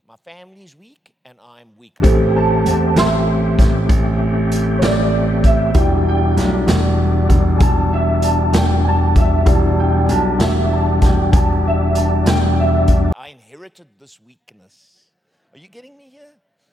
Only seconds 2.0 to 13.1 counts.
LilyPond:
<<
  \new Staff \with { instrumentName = "Upright piano" } { \time 12/8 \key e \minor \tempo 4. = 65 r8 <c'' gis'' a''>8 <c'' a''>8 <e'' c'''>2 r4 <cis'' d''>4 e''8 | g''8 g''8 r2 <gis'' a''>8 e''8 a''8 g''8 <gis'' a''>8 e''8 | a''8 g''8 <gis'' a''>8 e''8 a''8 g''8 <gis'' a''>8 e''8 a''8 g''8 e''4 | }
  \new Staff \with { instrumentName = "Tine electric piano" } { \time 12/8 \key e \minor <g' a' c''>1. | <e' g' d''>1. | <e' g' d''>1. | }
  \new Staff \with { instrumentName = "Tonewheel organ" } { \time 12/8 \key e \minor <a c' g'>1. | <g d'>1. | <g d'>1. | }
  \new Staff \with { instrumentName = "Grand piano" } { \clef bass \time 12/8 \key e \minor a,,4 e,8 a,,4 a,,8 a,,4. a,,4. | e,,4 b,,8 e,,4 e,,8 e,,4. e,,4. | e,,4 b,,8 e,,4 e,,8 e,,4. e,,4. | }
  \new DrumStaff \with { instrumentName = "Drums" } \drummode { \time 12/8 <hh bd>4 hh8 <hh sn>4 <hh bd sn>8 <hh bd>4 hh8 <hh sn>4 <hh bd>8 | <hh bd>4 <hh sn>8 <hh sn>4 <hh bd>8 <hh bd>4 hh8 <hh sn>4 <hh bd>8 | <hh bd>4 hh8 <hh sn>4 <hh bd sn>8 <hh bd>4 hh8 <hh sn>4 <hh bd>8 | }
>>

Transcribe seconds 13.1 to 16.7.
I inherited this weakness. Are you getting me here?